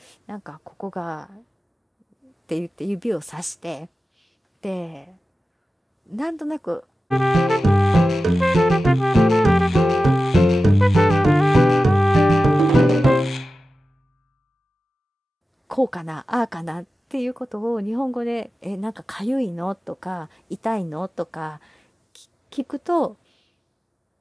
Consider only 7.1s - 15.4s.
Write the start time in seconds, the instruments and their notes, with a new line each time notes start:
Already playing: cello C3
7.19 trumpet G4
7.34 upright piano E4 G4 C5, high conga, short guiro
7.49 trumpet A4, short guiro
7.64 cello G2, trumpet G4, cowbell, low conga, long guiro
7.94 cello E3, upright piano E4 G4 C5, high conga, low conga, short guiro
8.10 short guiro
8.25 cello F2, cowbell, long guiro
8.41 trumpet C5
8.54 upright piano F4 A4 C5, trumpet A4, high conga, short guiro
8.70 trumpet G4, high conga, short guiro
8.85 cello C3, trumpet F4, cowbell, low conga, long guiro
9.00 trumpet G4
9.15 cello A2, upright piano F4 A4 C5, trumpet G4, high conga, low conga, short guiro
9.30 trumpet A4, short guiro
9.44 cello F2, trumpet G4, cowbell, low conga, long guiro
9.60 trumpet G4
9.74 upright piano F4 A4 C5, trumpet G4, high conga, short guiro
9.89 short guiro
10.04 cello C3, cowbell, low conga, long guiro
10.34 cello F2, upright piano F4 A4 C5, high conga, low conga, short guiro
10.49 short guiro
10.64 cello G2, cowbell, low conga, long guiro
10.81 trumpet B4
10.94 upright piano D4 G4 B4, trumpet A4, high conga, short guiro
11.10 trumpet G4, high conga, short guiro
11.25 cello D3, trumpet F4, cowbell, low conga, long guiro
11.41 trumpet G4
11.54 cello B2, upright piano D4 G4 B4, high conga, low conga, short guiro
11.69 short guiro
11.85 cello G2, trumpet G4, cowbell, low conga, long guiro
12.14 upright piano D4 G4 D5, high conga, short guiro
12.29 high conga, short guiro
12.44 cello D3, cowbell, low conga, long guiro
12.59 high timbale
12.69 high timbale
12.74 cello B2, upright piano D4 G4 B4, high conga, low conga, short guiro
12.79 low timbale
12.89 low timbale, short guiro
13.04 cello C3, upright piano E4 G4 C5, trumpet C5, low conga, low timbale, long guiro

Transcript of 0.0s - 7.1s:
なんかここが、って言って指を指して、で、なんとなく、